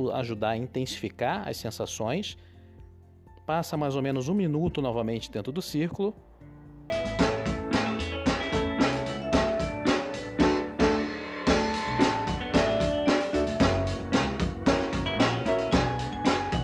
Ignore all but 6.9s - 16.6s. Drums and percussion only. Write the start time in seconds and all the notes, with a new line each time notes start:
6.92 closed hi-hat
7.05 closed hi-hat
7.19 kick, snare, closed hi-hat
7.46 kick, closed hi-hat
7.73 snare, closed hi-hat
8.00 closed hi-hat
8.26 kick, snare, closed hi-hat
8.41 snare
8.53 kick, closed hi-hat
8.80 snare, closed hi-hat
8.92 closed hi-hat
9.06 closed hi-hat
9.32 kick, snare, closed hi-hat
9.60 kick, closed hi-hat
9.86 snare, closed hi-hat
10.14 closed hi-hat
10.40 kick, snare, crash
10.80 kick, snare, crash
11.46 kick, snare, crash
11.74 closed hi-hat
12.00 snare, closed hi-hat
12.27 kick, closed hi-hat
12.54 kick, snare, closed hi-hat
12.69 snare
12.80 kick, closed hi-hat
13.08 snare, closed hi-hat
13.20 closed hi-hat
13.34 closed hi-hat
13.47 closed hi-hat
13.60 kick, snare, closed hi-hat
13.87 closed hi-hat
14.13 snare, closed hi-hat
14.40 kick, closed hi-hat
14.66 kick, snare, closed hi-hat
14.80 snare
14.93 kick, closed hi-hat
15.20 snare, closed hi-hat
15.46 closed hi-hat
15.58 closed hi-hat
15.72 kick, snare, closed hi-hat
15.99 closed hi-hat
16.25 snare, closed hi-hat
16.52 kick, closed hi-hat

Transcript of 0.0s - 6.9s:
ajudar a intensificar as sensações. Passa mais ou menos um minuto novamente dentro do círculo.